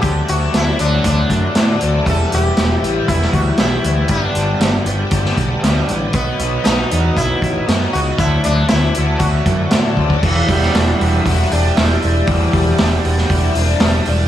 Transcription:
0.00 D2 D3 F#3 A3 D4 G4 A4 D5 F#5, kick, closed hi-hat
0.28 D2 F#4, closed hi-hat
0.54 D2 E4, snare, closed hi-hat
0.77 D2 D3 F#3 A3 D4, closed hi-hat
1.04 D2 D4, kick, closed hi-hat
1.30 F#2, kick, closed hi-hat
1.54 A2 D3 F#3 A3 D4, snare, closed hi-hat
1.81 D2, closed hi-hat
2.05 E1 E3 G3 B3 E4 B4 E5 G5, kick, closed hi-hat
2.10 A4
2.32 E1 G4, closed hi-hat
2.57 E1, snare, closed hi-hat
2.82 A1 E3 G3 B3 E4, closed hi-hat
3.08 E1 E4, kick, closed hi-hat
3.22 snare
3.33 D2 F#4, kick, closed hi-hat
3.57 B1 E3 G3 B3 E4, snare, closed hi-hat
3.62 E4
3.84 D2, closed hi-hat
4.08 G1 G2 D3 G3 D4 D5, kick, closed hi-hat
4.12 B3 D4
4.35 G1, closed hi-hat
4.60 G1, snare, closed hi-hat
4.86 G1 G2 D3 G3 B3 D4, closed hi-hat
5.11 G1, kick, closed hi-hat
5.25 snare
5.37 B1, kick, closed hi-hat
5.63 D2 G2 D3 G3 B3 D4, snare, closed hi-hat
5.88 A1, closed hi-hat
6.13 B1 B2 F#3 B3 D#4 D#5 F#5, kick, closed hi-hat
6.39 B1, closed hi-hat
6.64 B1 D#4, snare, closed hi-hat
6.91 E2 B2 F#3 B3 D#4, closed hi-hat
7.17 B1 E4, kick, closed hi-hat
7.42 A1, kick, closed hi-hat
7.67 F#2 B2 F#3 B3 D#4, snare, closed hi-hat
7.93 C#2 F#4, closed hi-hat
8.17 D2 D3 F#3 A3 E4 A4 D5, kick, closed hi-hat
8.22 D4
8.44 D2 D4, closed hi-hat
8.68 D2 E4, snare, closed hi-hat
8.94 D2 D3 F#3 A3 D4, closed hi-hat
9.19 D2 F#4, kick, closed hi-hat
9.46 F#2, kick, closed hi-hat
9.71 A2 D3 F#3 A3, snare, closed hi-hat
9.75 D4
9.97 D2, kick
10.10 kick
10.22 E1 E3, kick, crash
10.47 E1 G3 D4 E4 F#4, kick, open hi-hat
10.62 snare
10.73 E1 D4, snare, open hi-hat
10.99 E1 G3, open hi-hat
11.26 E1 E4 F#4, kick, open hi-hat
11.51 E1 D4 G4, open hi-hat
11.76 E1 G3 E4, snare, open hi-hat
12.02 E1 D4, open hi-hat
12.26 E1 E3 G3 D4 F#4, kick, open hi-hat
12.53 E1 G3, kick, open hi-hat
12.78 E1 D4, snare, open hi-hat
13.05 E1 G3, open hi-hat
13.18 snare
13.29 E1 G3 D4 E4 F#4, kick, open hi-hat
13.55 E1 D4, open hi-hat
13.80 E1 G3, snare, open hi-hat
14.05 E1 D4, open hi-hat

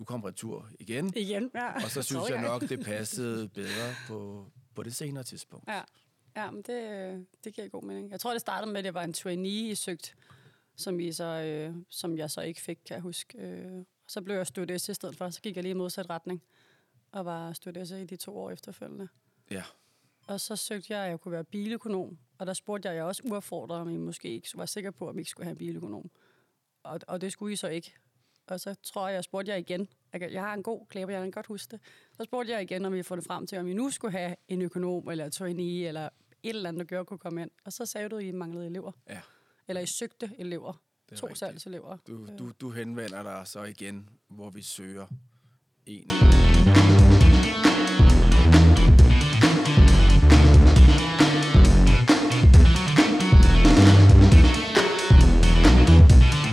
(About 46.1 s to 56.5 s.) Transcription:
46.10 F#3, ride
46.21 E1, kick
46.32 ride
46.44 A3
46.54 F#3, ride
46.66 G2
46.76 E3, snare, clap, ride
46.88 snare
46.99 kick, ride
47.10 snare
47.21 E2 A3, kick, ride
47.32 F#3, snare
47.43 A3, ride
47.65 F#3, snare, clap, ride
47.87 ride
47.99 E1, kick
48.10 ride
48.32 B1 E3, ride
48.44 E2
48.54 snare, clap, ride
48.76 E1 E3, ride
48.88 kick
48.99 B1, kick, ride
49.10 B2
49.20 D3, ride
49.32 A2, ride
49.43 E3, snare, clap, ride
49.65 D3, ride
49.77 F#1, kick
49.88 ride
49.99 E3
50.10 D3, ride
50.22 D2
50.32 B2, snare, clap, ride
50.44 snare
50.54 kick, ride
50.66 snare
50.76 B1 E3, kick, ride
50.88 D3, snare
50.98 E3, ride
51.20 D3, snare, clap, ride
51.43 ride
51.54 F#1, kick
51.65 ride
51.87 B2, ride
52.09 snare, clap, ride
52.31 B2, ride
52.43 kick
52.54 E2, kick, ride
52.66 E3
52.76 F#3, ride
52.88 D3, ride
52.98 A3, snare, clap, ride
53.20 F#3, ride
53.32 E1, kick
53.43 ride
53.55 A3
53.65 F#3, snare, ride
53.71 snare, ride
53.77 G2, snare, ride
53.82 snare, ride
53.87 E3, snare, clap, ride
53.99 snare
54.10 kick, ride
54.21 snare
54.32 E2 A3, kick, ride
54.44 F#3, snare
54.54 A3, ride
54.76 F#3, snare, clap, ride
54.99 ride
55.10 E1, kick
55.21 ride
55.43 F#3, ride
55.55 E3
55.65 B1 F#3, snare, clap, ride
55.77 F#3
55.87 E2 E3, ride
55.99 kick
56.09 B1, kick, ride
56.21 B2
56.31 D3, ride
56.43 A2, ride

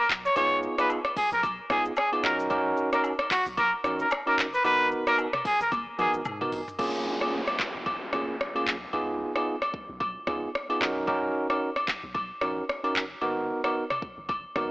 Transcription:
0.09 B1, clap, shaker
0.25 C#5, shaker
0.36 C#2 B3 D#4 F4 G#4 C#5, high agogo, shaker
0.63 shaker
0.78 B3 D#4 F4 G#4 B4, cross-stick, high agogo, shaker
0.90 low woodblock, shaker
1.05 cross-stick, high agogo
1.17 G#4, kick, open hi-hat, shaker
1.32 B1 A#4, shaker
1.43 kick, high agogo, shaker
1.70 C#2 B3 D#4 F4 G#4, kick, cross-stick, high agogo, shaker
1.85 shaker
1.97 G#4, cross-stick, low woodblock, shaker
2.12 B3 D#4 F4 G#4, high agogo
2.23 B1 C#4 D#4 F#4 A#4, clap, shaker
2.40 shaker
2.50 C#4 D#4 F#4 A#4, kick, high agogo, shaker
2.77 shaker
2.93 C#4 D#4 F#4 A#4, cross-stick, high agogo, shaker
3.04 low woodblock, shaker
3.19 cross-stick, high agogo
3.31 F#4, kick, clap, open hi-hat, shaker
3.46 B1, shaker
3.57 A#4, kick, high agogo, shaker
3.84 A#1 C#4 D#4 F#4 A#4, cross-stick, high agogo, shaker
3.99 A#4, shaker
4.11 cross-stick, low woodblock, shaker
4.26 C#4 D#4 F#4 A#4, high agogo
4.38 F#1, clap, shaker
4.54 B4, shaker
4.64 G#1 B3 D#4 F#4 A#4 B4, high agogo, shaker
4.91 shaker
5.07 B3 D#4 F#4 A#4, cross-stick, high agogo, shaker
5.18 low woodblock, shaker
5.33 cross-stick, mid tom, high agogo
5.45 G#4, kick, open hi-hat, shaker
5.61 F#1 A#4, shaker
5.72 kick, high tom, high agogo, shaker
5.98 G#1 B3 D#4 F#4 G#4 A#4, mid tom, high agogo, shaker
6.14 G#1, shaker
6.25 G#2, mid tom, low woodblock, shaker
6.41 B3 D#4 F#4 A#4, mid tom, high agogo
6.52 G#1, floor tom, open hi-hat, shaker
6.68 floor tom, shaker
6.79 F#1 A#3 C#4 F4 G#4, kick, crash, downlifter, high agogo
7.21 A#3 C#4 F4 G#4, cross-stick, high agogo
7.48 cross-stick, high agogo
7.59 kick, clap
7.75 F1
7.86 kick, high agogo
8.13 F#1 A#3 C#4 F4 G#4, cross-stick, high agogo
8.41 cross-stick
8.55 A#3 C#4 F4 G#4, high agogo
8.67 B1, clap
8.93 C#2 B3 D#4 F4 G#4, high agogo
9.35 B3 D#4 F4 G#4, cross-stick, high agogo
9.62 cross-stick, high agogo
9.74 kick
9.89 B1
10.00 kick, high agogo
10.27 C#2 B3 D#4 F4 G#4, kick, cross-stick, high agogo
10.55 cross-stick
10.69 B3 D#4 F4 G#4, high agogo
10.81 B1 C#4 D#4 F#4 A#4, clap
11.07 C#4 D#4 F#4 A#4, kick, high agogo
11.50 C#4 D#4 F#4 A#4, cross-stick, high agogo
11.76 cross-stick, high agogo
11.88 kick, clap
12.04 B1
12.15 kick, high agogo
12.41 A#1 C#4 D#4 F#4 A#4, cross-stick, high agogo
12.69 cross-stick
12.84 C#4 D#4 F#4 A#4, high agogo
12.95 F#1, clap
13.21 G#1 B3 D#4 F#4 A#4, high agogo
13.64 B3 D#4 F#4 A#4, cross-stick, high agogo
13.90 cross-stick, mid tom, high agogo
14.02 kick
14.18 F#1
14.29 kick, high agogo
14.56 G#1 B3 D#4 F#4 A#4, kick, cross-stick, high agogo

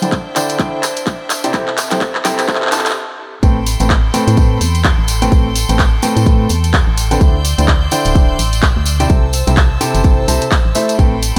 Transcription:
Already playing: D4 C5 E5 G5
0.02 D3 E4 C5 D5 G5, closed hi-hat, tambourine, high conga
0.12 kick, clap, closed hi-hat, tambourine
0.36 D3 E4 C5 D5 G5, clap, open hi-hat, tambourine
0.49 closed hi-hat, tambourine
0.59 D3 E4 C5 D5 G5, kick, clap, closed hi-hat, tambourine
0.83 clap, open hi-hat, tambourine
0.96 closed hi-hat, tambourine
1.07 kick, clap, closed hi-hat, tambourine
1.30 clap, open hi-hat, tambourine
1.44 C3 E4 C5 D5 G5, closed hi-hat, tambourine
1.53 C3 C4 E4 A4 C5 G5, kick, clap, closed hi-hat, tambourine
1.68 clap
1.78 clap, open hi-hat, tambourine
1.91 C3 E4 A4 C5 G5, clap, closed hi-hat, tambourine, high conga
2.01 kick, clap, closed hi-hat, tambourine
2.15 clap
2.25 C3 E4 A4 C5 G5, clap, open hi-hat, tambourine, high conga
2.39 clap, closed hi-hat, tambourine
2.48 C3 E4 A4 C5 G5, kick, clap, closed hi-hat, tambourine
2.55 clap
2.62 clap
2.67 clap
2.72 C3 E4 A4 C5 A5, clap, open hi-hat, tambourine
2.79 clap
2.86 clap, closed hi-hat, tambourine
2.91 clap
3.43 A1 A2 C4 A4 B4 G5 B5 C6, kick, closed hi-hat, tambourine
3.66 open hi-hat, tambourine
3.80 A1 A2 C4 A4 B4 G5, closed hi-hat, tambourine
3.90 kick, clap, closed hi-hat, tambourine
4.14 A2 C4 A4 B4 G5, open hi-hat, tambourine
4.27 A2, closed hi-hat, tambourine
4.37 A2 C4 A4 B4 G5, kick, closed hi-hat, tambourine
4.61 E2, open hi-hat, tambourine
4.75 closed hi-hat, tambourine
4.84 kick, clap, closed hi-hat, tambourine
4.98 A1
5.08 open hi-hat, tambourine
5.22 A2 C4 A4 B4 G5, closed hi-hat, tambourine
5.32 A1 A2 C4 A4 B4 G5 A5, kick, closed hi-hat, tambourine
5.56 open hi-hat, tambourine
5.69 A1 A2 C4 A4 B4 G5, closed hi-hat, tambourine
5.79 kick, clap, closed hi-hat, tambourine
6.02 A2 C4 A4 B4 G5, open hi-hat, tambourine
6.16 A2, closed hi-hat, tambourine
6.26 A2 C4 A4 B4 G5, kick, closed hi-hat, tambourine
6.49 E2, open hi-hat, tambourine
6.64 closed hi-hat, tambourine
6.74 kick, clap, closed hi-hat, tambourine
6.87 A1
6.97 open hi-hat, tambourine
7.11 D3 C4 A4 B4 G5, closed hi-hat, tambourine
7.21 D2 D3 E4 C5 D5 G5 C6 E6 G6, kick, closed hi-hat, tambourine
7.45 open hi-hat, tambourine
7.58 D2 D3 E4 C5 D5 G5, closed hi-hat, tambourine
7.68 kick, clap, closed hi-hat
7.91 D3 E4 C5 D5 G5, open hi-hat, tambourine
8.05 D1, closed hi-hat, tambourine
8.15 D3 E4 C5 D5 G5, kick, closed hi-hat, tambourine
8.39 A1, open hi-hat, tambourine
8.53 closed hi-hat, tambourine
8.62 kick, clap, closed hi-hat, tambourine
8.76 D2
8.85 open hi-hat, tambourine
9.00 C3 E4 C5 D5 G5, closed hi-hat, tambourine
9.09 C2 C3 E4 A4 C5 A5, kick, closed hi-hat, tambourine
9.33 open hi-hat, tambourine
9.47 C2 C3 E4 A4 C5 G5, closed hi-hat, tambourine
9.57 kick, clap, closed hi-hat, tambourine
9.81 C3 E4 A4 C5 G5, open hi-hat, tambourine
9.95 G1, closed hi-hat, tambourine
10.04 C3 E4 A4 C5 G5, kick, closed hi-hat, tambourine
10.28 C2 C3 E4 A4 C5 A5, open hi-hat, tambourine
10.42 closed hi-hat, tambourine
10.51 kick, clap, closed hi-hat, tambourine
10.65 A1
10.75 A3 E4 A4 C5 E5, open hi-hat, tambourine
10.89 closed hi-hat, tambourine
10.99 A1 A2 C4 A4 B4 G5 B5 C6, kick, closed hi-hat, tambourine
11.22 open hi-hat, tambourine

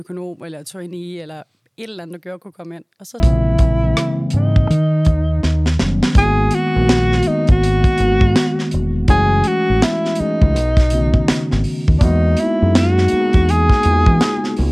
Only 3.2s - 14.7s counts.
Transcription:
Already playing: E4
3.23 A#1 C3 E3 G#3 A#3 C4, kick, closed hi-hat
3.30 C#3
3.58 A#1, kick, closed hi-hat
3.83 C#3 E3 G#3 A#3 C4
3.97 cross-stick, closed hi-hat
4.30 G#2 C#3 E3 G#3, closed hi-hat
4.35 A#3 C4 D#4
4.56 kick
4.70 D#3, closed hi-hat
5.05 D#2, kick, closed hi-hat
5.43 D#2, snare
5.66 snare
5.79 F#1 D#3 F#3 G3 B3 C#4, snare
6.03 snare
6.15 G#1 D#3 G#3 A#3 B3 E4 G#4, kick, closed hi-hat
6.24 F#4
6.51 F#4, closed hi-hat
6.75 A#1 D#3 G#3 A#3 B3 F#4
6.89 snare, closed hi-hat
7.12 snare
7.23 D#3 G#3, closed hi-hat
7.27 A#3 B3 D#4 F#4, muted fingered electric bass stroke
7.47 G#1 F#4, kick, closed hi-hat
7.63 closed hi-hat
7.84 kick, closed hi-hat
7.98 G#1 D#3 G#3 A#3 B3 F#4, closed hi-hat
8.21 G#2, kick
8.36 snare, closed hi-hat
8.59 snare
8.71 E1, closed hi-hat
9.08 F#1 E3 G#3 A3 C#4 F#4 G#4, kick, closed hi-hat
9.44 F#4, closed hi-hat
9.70 A1
9.82 E4, snare, closed hi-hat
10.05 snare
10.15 E3 G#3 A3, closed hi-hat
10.20 C#4 D#4 G#4, muted fingered electric bass stroke
10.42 C#2, kick
10.56 B1, closed hi-hat
10.77 kick, snare, closed hi-hat
10.90 C#3 A3 B3 C#4 F#4, closed hi-hat
10.98 D#3
11.14 kick
11.28 muted fingered electric bass stroke, snare, closed hi-hat
11.51 G#1, snare
11.64 open hi-hat
11.88 D#2, kick
11.98 E2 F#3 A#3 D4, kick, closed hi-hat
12.02 B3 D#4 F#4
12.08 G#3
12.37 E4, closed hi-hat
12.61 F#2 G#3 A#3 B3 D#4 G#4
12.75 F#4, snare, closed hi-hat
12.98 snare
13.08 G#3 A#3, closed hi-hat
13.12 B3 D#4 F#4, muted fingered electric bass stroke
13.20 G#4
13.33 E2, kick, closed hi-hat
13.49 G#4, closed hi-hat
13.69 kick, snare
13.83 E2 G#3 A#3 B3 D#4 F4, closed hi-hat
13.93 F#4
14.06 E3, kick
14.21 snare, closed hi-hat
14.44 snare
14.56 C#2, open hi-hat

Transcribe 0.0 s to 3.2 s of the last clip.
økonom, eller trainee, eller et eller andet, der gjorde, kunne komme ind. Og så